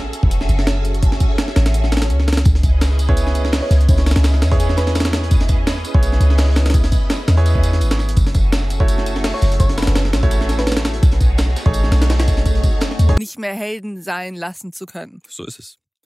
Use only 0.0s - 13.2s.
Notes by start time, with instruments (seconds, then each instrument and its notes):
Already playing: 808-style bass A1, string machine C#4 F#4 G#4 A4 E5
0.13 closed hi-hat
0.23 808-style bass E1, string machine C#4 F#4 G#4 A4 E5, kick
0.31 closed hi-hat
0.41 snare
0.49 808-style bass F#1, closed hi-hat
0.59 snare
0.67 snare, closed hi-hat
0.85 closed hi-hat
0.94 closed hi-hat
1.03 string machine C#4 F#4 G#4 A4 E5, kick, closed hi-hat
1.12 snare
1.20 kick, closed hi-hat
1.38 snare, closed hi-hat
1.48 snare
1.56 808-style bass A1, snare, closed hi-hat
1.66 snare, closed hi-hat
1.74 closed hi-hat, swell
1.84 snare
1.92 snare, closed hi-hat
1.97 snare, closed hi-hat
2.02 snare, closed hi-hat
2.10 808-style bass C#2, closed hi-hat
2.20 snare
2.28 snare, closed hi-hat
2.33 snare, closed hi-hat
2.37 snare, closed hi-hat
2.45 808-style bass C#2, string machine C#4 E4 G#4 B4 D#5, kick, closed hi-hat, tambourine
2.55 snare, closed hi-hat
2.63 kick, closed hi-hat, tambourine
2.81 snare, closed hi-hat, tambourine
2.91 snare
2.99 closed hi-hat, tambourine
3.09 grand piano B3 E4 G#4 C#5, string machine C#4 E4 G#4 B4 D#5, kick
3.17 closed hi-hat, tambourine
3.27 snare
3.35 closed hi-hat, tambourine
3.45 snare
3.52 snare, closed hi-hat, open hi-hat
3.62 soft synth lead C#5
3.70 808-style bass C#2, snare, closed hi-hat, tambourine
3.81 closed hi-hat
3.88 808-style bass C#2, string machine C#4 E4 G#4 B4 D#5, soft synth lead C#5, kick, closed hi-hat, tambourine
3.97 snare, closed hi-hat
4.06 snare, closed hi-hat, tambourine
4.11 snare, closed hi-hat
4.16 808-style bass C#2, snare, closed hi-hat
4.23 snare, closed hi-hat, tambourine
4.34 snare
4.42 808-style bass E2, snare, closed hi-hat, tambourine
4.51 grand piano B3 E4 G#4 C#5, soft synth lead G#4, kick, closed hi-hat
4.60 soft synth lead G#4, closed hi-hat, tambourine
4.69 snare
4.77 soft synth lead B4, snare, closed hi-hat, tambourine
4.87 soft synth lead B4, snare, closed hi-hat
4.95 snare, closed hi-hat, tambourine
5.00 snare, closed hi-hat
5.05 snare, closed hi-hat
5.13 snare, closed hi-hat, tambourine
5.24 closed hi-hat
5.31 string machine C#4 E4 G#4 B4 D#5, kick, closed hi-hat, tambourine
5.40 snare, closed hi-hat
5.48 kick, closed hi-hat, tambourine
5.67 snare, closed hi-hat, tambourine
5.76 snare
5.84 closed hi-hat, tambourine
5.94 808-style bass B1, grand piano B3 E4 G#4 C#5, string machine C#4 E4 G#4 B4 D#5, kick
6.03 closed hi-hat, tambourine
6.12 snare
6.20 808-style bass C#2, closed hi-hat, tambourine
6.30 snare
6.38 snare, closed hi-hat, open hi-hat
6.56 snare, closed hi-hat, tambourine
6.66 snare, closed hi-hat
6.70 snare, closed hi-hat
6.74 string machine C#4 E4 G#4 B4 D#5, kick, closed hi-hat, tambourine
6.84 snare, closed hi-hat
6.92 kick, closed hi-hat, tambourine
7.10 snare, closed hi-hat, tambourine
7.28 808-style bass E2, snare, closed hi-hat, tambourine
7.37 grand piano B3 E4 G#4 C#5, closed hi-hat
7.46 closed hi-hat, tambourine
7.55 kick
7.63 snare, closed hi-hat, tambourine
7.73 snare, closed hi-hat
7.81 808-style bass G#1, closed hi-hat, tambourine
7.91 snare, closed hi-hat
7.99 snare, tambourine
8.09 closed hi-hat
8.16 808-style bass F#1, string machine C#4 F#4 G#4 A4 E5, kick, closed hi-hat, tambourine
8.27 snare, closed hi-hat
8.34 kick, closed hi-hat, tambourine
8.53 snare, closed hi-hat, tambourine
8.62 snare
8.70 closed hi-hat, tambourine
8.80 grand piano A3 E4 F#4 C#5, string machine C#4 F#4 G#4 A4 E5, kick
8.88 closed hi-hat, tambourine
8.98 snare
9.06 closed hi-hat, tambourine
9.16 snare
9.24 snare, closed hi-hat, open hi-hat
9.34 soft synth lead C#5
9.41 808-style bass F#1, snare, closed hi-hat, tambourine
9.52 closed hi-hat
9.60 808-style bass F#1, string machine C#4 F#4 G#4 A4 E5, soft synth lead C#5, kick, closed hi-hat, tambourine
9.69 snare, closed hi-hat
9.78 soft synth lead B4, snare, closed hi-hat, tambourine
9.82 snare, closed hi-hat
9.87 808-style bass F#1, snare, closed hi-hat
9.96 snare, closed hi-hat, tambourine
10.05 snare
10.13 808-style bass A1, snare, closed hi-hat, tambourine
10.23 grand piano A3 E4 F#4 C#5, kick, closed hi-hat
10.31 closed hi-hat, tambourine
10.41 snare
10.48 snare, closed hi-hat, tambourine
10.59 soft synth lead B4, snare, closed hi-hat
10.67 soft synth lead B4, snare, closed hi-hat, tambourine
10.72 snare, closed hi-hat
10.77 snare, closed hi-hat
10.85 snare, closed hi-hat, tambourine
10.94 closed hi-hat
11.03 808-style bass B1, string machine A3 D#4 F#4 G#4 C#5, kick, closed hi-hat, tambourine
11.11 snare, closed hi-hat
11.20 kick, closed hi-hat, tambourine
11.38 snare, closed hi-hat, tambourine
11.48 snare
11.56 snare, closed hi-hat, tambourine
11.66 808-style bass A1, grand piano A3 D#4 G#4 C#5, string machine A3 D#4 F#4 G#4 C#5, kick
11.73 closed hi-hat, tambourine
11.84 snare
11.92 808-style bass B1, snare, closed hi-hat, tambourine
12.02 snare, closed hi-hat
12.09 snare, closed hi-hat, open hi-hat
12.20 snare, closed hi-hat
12.27 kick, snare, closed hi-hat, tambourine
12.37 snare, closed hi-hat
12.45 string machine A3 D#4 F#4 G#4 C#5, kick, closed hi-hat, tambourine
12.55 closed hi-hat
12.63 kick, closed hi-hat, tambourine
12.81 snare, closed hi-hat, tambourine
12.91 snare
12.99 808-style bass D#2, closed hi-hat, tambourine
13.09 grand piano A3 D#4 G#4 C#5, kick, closed hi-hat